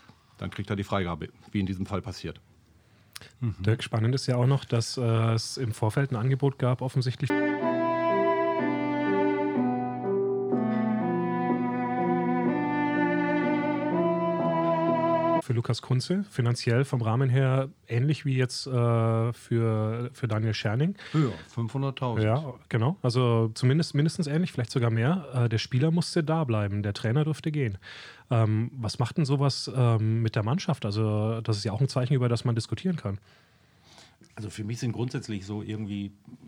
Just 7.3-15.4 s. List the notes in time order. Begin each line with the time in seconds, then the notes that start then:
Already playing: B2 G3 D4
7.62 B2 E4
8.10 G3
8.59 B2 D4
9.06 G3
9.55 B2 B3
10.04 G3
10.52 B2 A3
11.00 F3 B3
11.50 B2
11.98 F3
12.46 B2 D4
12.95 F3
13.43 B2
13.91 F3 E4
14.39 E2
14.87 B2
15.36 E3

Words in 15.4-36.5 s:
für Lukas Kunze, finanziell vom Rahmen her ähnlich wie jetzt äh, für, für Daniel Scherning. Höher, 500.000. Ja, genau. Also zumindest mindestens ähnlich, vielleicht sogar mehr. Äh, der Spieler musste da bleiben, der Trainer durfte gehen. Ähm, was macht denn sowas ähm, mit der Mannschaft? Also, das ist ja auch ein Zeichen, über das man diskutieren kann. Also für mich sind grundsätzlich so irgendwie